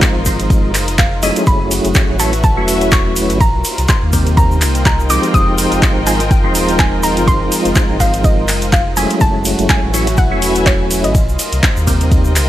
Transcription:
Already playing: F3 G#3 C4 D#4 F4 A#4 C5 D#5
0.02 kick, clap, closed hi-hat, ride, shaker
0.15 G#1
0.25 F3 G#3 C4 D#4 F4, kick, open hi-hat, ride, shaker
0.40 closed hi-hat, shaker
0.50 kick, closed hi-hat, ride, shaker
0.74 F1, clap, open hi-hat, ride, shaker
0.88 closed hi-hat, shaker
0.98 F5, kick, clap, closed hi-hat, ride, shaker
1.22 F#3 A3 C#4 E4 G#4 D#5, open hi-hat, ride, shaker
1.36 closed hi-hat, shaker
1.47 F#1 A3 E4 F#4 C#5 B5, kick, closed hi-hat, ride, shaker
1.71 open hi-hat, ride, shaker
1.85 F#1, closed hi-hat, shaker
1.92 B4, kick, clap, closed hi-hat, ride, shaker
2.09 A1
2.17 F#3 A3 C#4 E4 F#4 E5 A5, open hi-hat, ride, shaker
2.33 closed hi-hat, shaker
2.44 A5, kick, closed hi-hat, ride, shaker
2.57 E1 F#3 A3 C#4 E4 F#4
2.68 open hi-hat, ride, shaker
2.81 closed hi-hat, shaker
2.92 C#6, kick, clap, closed hi-hat, ride, shaker
3.16 open hi-hat, ride, shaker
3.30 A1, closed hi-hat, shaker
3.40 A#3 D#4 F4 G4 C5 A#5, kick, closed hi-hat, ride, shaker
3.52 C2 A#4
3.61 D#5, open hi-hat, ride, shaker
3.78 C2, closed hi-hat, shaker
3.88 C6, kick, clap, closed hi-hat, ride, shaker
4.02 D#2
4.13 C3 D#3 G3 A#3 C4, kick, open hi-hat, ride, shaker
4.26 G5, closed hi-hat, shaker
4.37 A#5, kick, closed hi-hat, ride, shaker
4.51 shaker
4.61 C2, clap, open hi-hat, ride, shaker
4.75 closed hi-hat, shaker
4.85 A#5, kick, clap, closed hi-hat, ride, shaker
5.00 shaker
5.10 F3 G#3 C4 D#4 G4 D6, open hi-hat, ride, shaker
5.23 closed hi-hat, shaker
5.34 F1 G#3 F4 D#6, kick, closed hi-hat, ride, shaker
5.58 open hi-hat, ride, shaker
5.72 F1, closed hi-hat, shaker
5.82 kick, clap, closed hi-hat, ride, shaker
5.96 G#1
6.06 F3 G#3 C4 D#4 F4 G#5, open hi-hat, ride, shaker
6.20 closed hi-hat, shaker
6.31 G5, kick, closed hi-hat, ride, shaker
6.44 D#1 F3 G#3 C4 D#4 F4
6.55 open hi-hat, ride, shaker
6.69 closed hi-hat, shaker
6.79 G#5, kick, clap, closed hi-hat, ride, shaker
7.03 A#5, open hi-hat, ride, shaker
7.17 G#1, closed hi-hat, shaker
7.27 C6, kick, closed hi-hat, ride, shaker
7.41 F1
7.52 open hi-hat, ride, shaker
7.65 F1, closed hi-hat, shaker
7.75 kick, clap, closed hi-hat, ride, shaker
7.89 G#1
8.00 F3 G#3 C4 D#4 F4 F5, kick, open hi-hat, ride, shaker
8.14 closed hi-hat, shaker
8.24 D#5, kick, closed hi-hat, ride, shaker
8.48 F1, clap, open hi-hat, ride, shaker
8.62 closed hi-hat, shaker
8.72 F5, kick, clap, closed hi-hat, ride, shaker
8.97 F#3 G#3 A3 C#4 E4 G#5, open hi-hat, ride, shaker
9.10 closed hi-hat, shaker
9.21 F#1 F#3 E4 F#4 C#5 A5, kick, closed hi-hat, ride, shaker
9.45 open hi-hat, ride, shaker
9.59 F#1, closed hi-hat, shaker
9.69 G#5, kick, clap, closed hi-hat, ride, shaker
9.81 A1 B4 E5
9.94 F#3 A3 C#4 E4 F#4, open hi-hat, ride, shaker
10.07 G#5, closed hi-hat, shaker
10.17 F#5, kick, closed hi-hat, ride, shaker
10.31 E1 F#3 A3 C#4 E4 F#4
10.42 open hi-hat, ride, shaker
10.55 closed hi-hat, shaker
10.66 C#5, kick, clap, closed hi-hat, ride, shaker
10.91 open hi-hat, ride, shaker
11.04 A1 D#5, closed hi-hat, shaker
11.15 A#3 D#4 F4 G4 C5, kick, closed hi-hat, ride, shaker
11.28 C2 D#5, shaker
11.39 open hi-hat, ride, shaker
11.46 A#4
11.52 C2, closed hi-hat, shaker
11.63 kick, clap, closed hi-hat, ride, shaker
11.77 D#2, shaker
11.87 C3 D#3 G3 A#3 C4, kick, open hi-hat, ride, shaker
12.01 G5, closed hi-hat, shaker
12.11 kick, closed hi-hat, ride, shaker
12.25 shaker
12.36 C2, clap, open hi-hat, ride, shaker

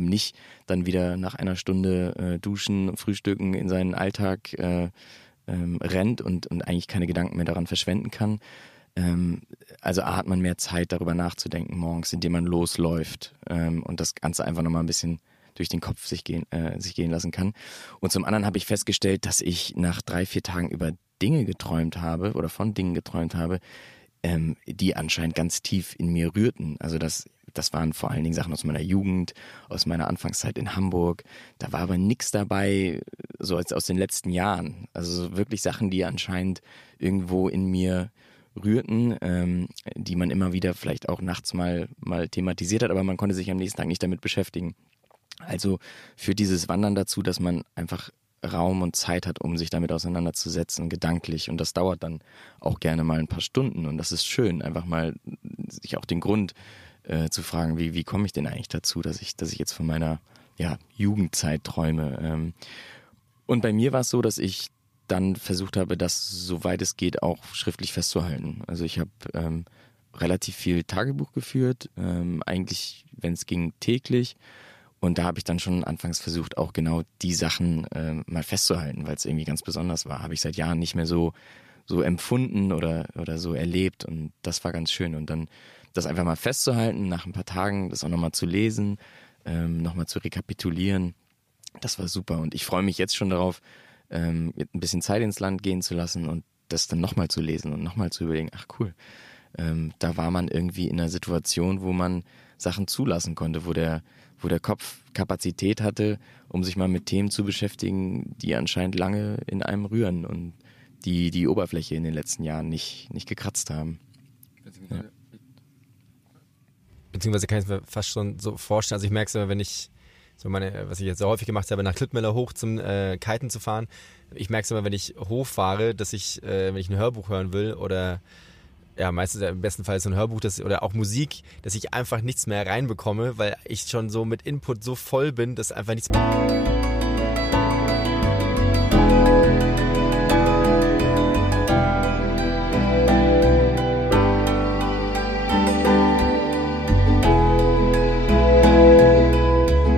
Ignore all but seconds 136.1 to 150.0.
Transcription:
136.13 A1 A2 C#3 E3 A3 B3 C#4 E4 B4 A5
136.32 C#5
136.49 E5
136.65 A1 B3 C#4 E4
136.83 C#5
136.99 B3 C#4 E4
137.17 A3 B3 C#4 E4 C#5
137.36 E5
137.52 A1 B3 C#4 B4 A5
137.71 C#5
137.87 A3 B3 C#4 E4 E5
138.05 E4
138.21 G1 A3 B3 C#4 E4 C#5
138.40 E4
138.57 F#1 C#5
138.74 E5
138.91 E1 E2 D3 E3 G#3 B3 D4 E4 D5 G5
138.99 G#5
139.09 B4
139.26 G#5
139.43 E1 G#3 B3 D4 E4
139.61 B4
139.77 G#3 B3 D4 E4
139.95 G#3 B3 D4 E4 B4
140.12 G#5
140.29 E1 B3 E4 D5 G#5
140.46 B4
140.64 G#3 B3 D4 E4 G#5
140.82 D4
140.98 E1 G#3 B3 D4 E4 B4
141.17 D4
141.34 F#1 B4
141.52 G#5
141.67 E1 D3 E3 G3 B3 E4 D5 G5
142.03 B4
142.19 G3 B3 E4
142.38 G5
142.71 B1 D3 E3 G3 B3 E4 B4
143.06 D3 E3 G3 B3 D4 E4 D5 G5
143.42 B1 G5
143.58 G3 B3 E4
143.77 B4
144.11 G1 G3 A3 B3 D4 G4 A4 B4 A5
144.47 A3
144.81 B4
144.98 B3 D4 A4
145.15 G5
145.49 D2 G3 B3 D4 A4
145.67 B4
145.84 G3 B3 D4 G4 A4 B4 A5
146.19 D2 G5
146.36 B3 D4 A4
146.53 B4
146.88 F#1 D4
147.06 G3 B3 D4 A4
147.23 E1 G#3 B3 E4 G#4 B4 G#5
147.59 B4
147.76 G#3 B3 E4 G#4
147.94 G#5
148.28 B1 E2 E3 G#3 B3 E4 G#4 B4
148.61 E2 E3 G#3 B3 E4 G#4 B4 G#5
148.98 B1 G#5
149.15 G#3 B3 E4 G#4
149.33 B4
149.67 C#2 E4
149.85 E2 E3 G#3 B3 E4 G#4

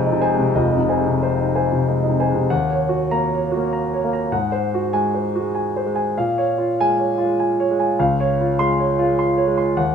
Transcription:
Already playing: F1 F2 C3 G#3 D#4 C5 D#5 G#5
0.07 D#4
0.12 C3
0.21 C5 G#5
0.34 G#3
0.39 C3
0.55 F1 F2 D#5
0.72 D#4
0.78 C3
0.89 C5 G#5
1.00 G#3
1.07 C3
1.23 C5
1.40 D#4
1.55 C5 G#5
1.72 C3
1.88 G#3 D#5
2.03 D#4
2.08 C3
2.20 C5 G#5
2.29 G#3
2.34 C3
2.50 D#2 F#5
2.71 C#5
2.89 F#4
3.11 A#3 A#5
3.32 C#5
3.52 F#4
3.56 A#3
3.73 A#5
3.94 C#5
4.04 A#3
4.13 A#5
4.32 G#2 F#5
4.52 C5
4.74 F#4
4.93 G#3 G#5
5.14 C5
5.35 F#4
5.40 G#3
5.55 G#5
5.76 C5
5.86 G#3
5.95 G#5
6.17 A#2 F5
6.38 C#5
6.58 F4
6.80 G#3 G#5
6.99 C#5
7.18 F4
7.24 G#3
7.40 G#5
7.60 C#5
7.71 G#3
7.80 G#5
7.99 C#2 F5
8.20 C#5
8.41 F4
8.59 G#3 C6
8.79 C#5
8.99 F4
9.03 G#3
9.19 C6
9.38 C#5
9.47 G#3
9.58 C6
9.76 D#2 F#5

